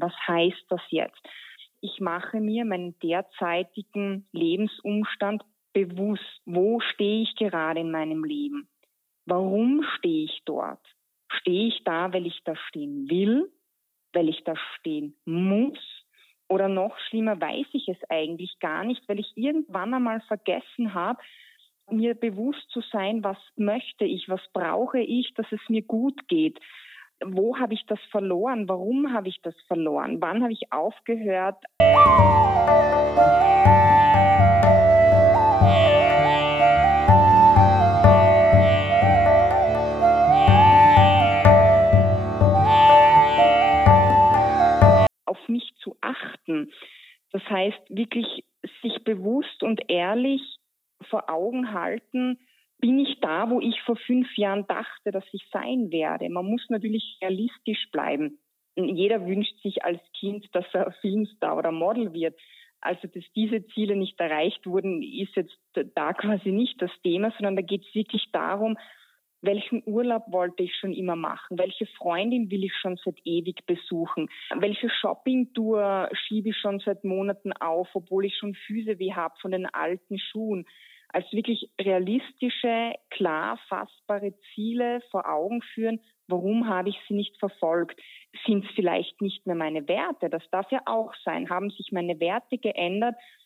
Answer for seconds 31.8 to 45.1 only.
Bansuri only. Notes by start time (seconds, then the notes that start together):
Already playing: E5
31.96 D6
32.07 C6
32.19 A#5
32.32 A5
32.44 G5
32.56 F5
32.67 E5
32.81 D5
33.17 F5
33.41 G5
33.66 A5
34.15 G5
34.40 F5
34.65 E5
35.35 A5 A#5
35.52 G5
35.64 F5
35.76 E5
35.88 D5
36.01 F5
36.25 A5
36.60 F5
36.84 G5
37.09 A5
37.56 G5
37.81 F5
38.06 E5
38.90 F5
39.02 G5
39.15 F5
39.28 E5
39.40 F5
39.52 G5
39.64 E5
40.01 F5
40.25 G5
40.48 A5
40.97 G5
41.21 F5
41.45 E5
42.54 G5
42.66 A5
43.38 F5
43.62 G5
43.87 A5
44.35 G5
44.60 F5
44.83 E5